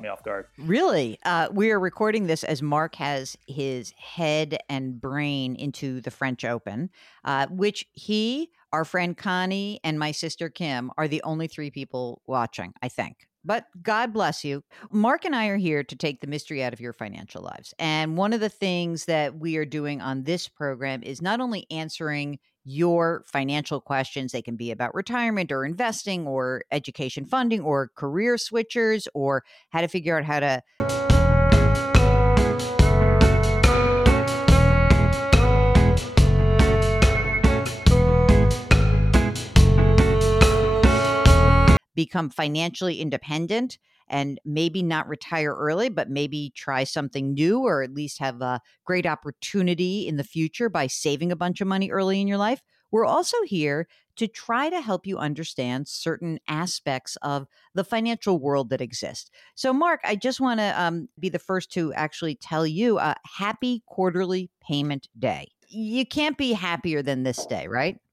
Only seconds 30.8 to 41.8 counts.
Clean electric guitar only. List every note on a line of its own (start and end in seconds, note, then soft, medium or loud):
31.52 31.65 G#3 medium
31.52 31.66 B3 medium
31.52 31.66 E4 medium
31.52 31.66 G#4 medium
32.37 32.50 G#3 medium
32.37 32.50 B3 medium
32.37 32.51 E4 medium
32.37 32.51 G#4 medium
33.22 33.35 A3 medium
33.22 33.35 C#4 medium
33.22 33.35 F#4 medium
33.22 33.35 A4 medium
34.06 34.19 A3 medium
34.06 34.20 C#4 medium
34.06 34.20 F#4 medium
34.06 34.20 A4 medium
34.91 35.04 G#3 medium
34.91 35.04 B3 medium
34.91 35.04 E4 medium
34.91 35.05 G#4 medium
35.75 35.88 G#3 medium
35.75 35.89 B3 medium
35.75 35.89 E4 medium
35.75 35.89 G#4 medium
36.59 36.73 A3 medium
36.59 36.73 C#4 medium
36.59 36.74 F#4 medium
36.59 36.74 A4 medium
37.44 37.57 A3 medium
37.44 37.58 C#4 medium
37.44 37.58 F#4 medium
37.44 37.58 A4 medium
38.29 38.42 G#3 medium
38.29 38.42 B3 medium
38.29 38.43 E4 medium
38.29 38.43 G#4 medium
39.14 39.27 G#3 medium
39.14 39.27 B3 medium
39.14 39.28 E4 medium
39.14 39.28 G#4 medium
39.99 40.12 A3 medium
39.99 40.12 C#4 medium
39.99 40.13 F#4 medium
39.99 40.13 A4 medium
40.84 40.97 A3 medium
40.84 40.97 C#4 medium
40.84 40.97 F#4 medium
40.84 40.98 A4 medium
41.68 41.77 G#3 medium
41.68 41.77 B3 medium
41.68 41.77 E4 medium
41.68 41.77 G#4 medium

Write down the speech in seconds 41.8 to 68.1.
become financially independent and maybe not retire early, but maybe try something new or at least have a great opportunity in the future by saving a bunch of money early in your life. We're also here to try to help you understand certain aspects of the financial world that exist. So, Mark, I just want to um, be the first to actually tell you a happy quarterly payment day. You can't be happier than this day, right?